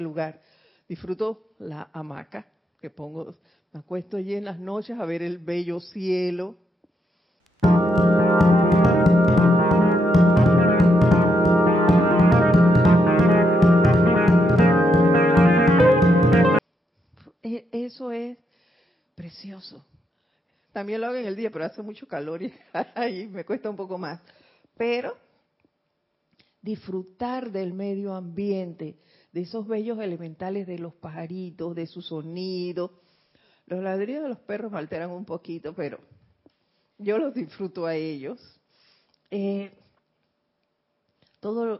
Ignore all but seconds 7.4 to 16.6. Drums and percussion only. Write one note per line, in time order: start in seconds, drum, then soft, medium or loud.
7.64 high conga medium
7.98 high conga medium
8.41 high conga medium
8.72 high conga medium
8.85 low conga medium
9.06 high conga medium
9.28 low conga medium
9.37 high conga medium
9.71 high conga medium
10.15 high conga medium
10.37 low conga medium
10.46 high conga medium
10.80 high conga medium
11.01 low conga medium
11.11 high conga medium
11.45 high conga medium
11.89 high conga medium
12.20 high conga medium
12.32 low conga medium
12.54 high conga medium
12.75 low conga medium
12.85 high conga medium
13.19 high conga medium
13.62 high conga medium
13.85 low conga medium
13.94 high conga medium
14.28 high conga medium
14.49 low conga medium
14.58 high conga medium
14.94 high conga medium
15.37 high conga medium
15.68 high conga medium
15.80 low conga medium
16.02 high conga medium
16.23 low conga medium
16.33 high conga medium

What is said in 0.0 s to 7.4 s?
lugar. Disfruto la hamaca que pongo, me acuesto allí en las noches a ver el bello cielo.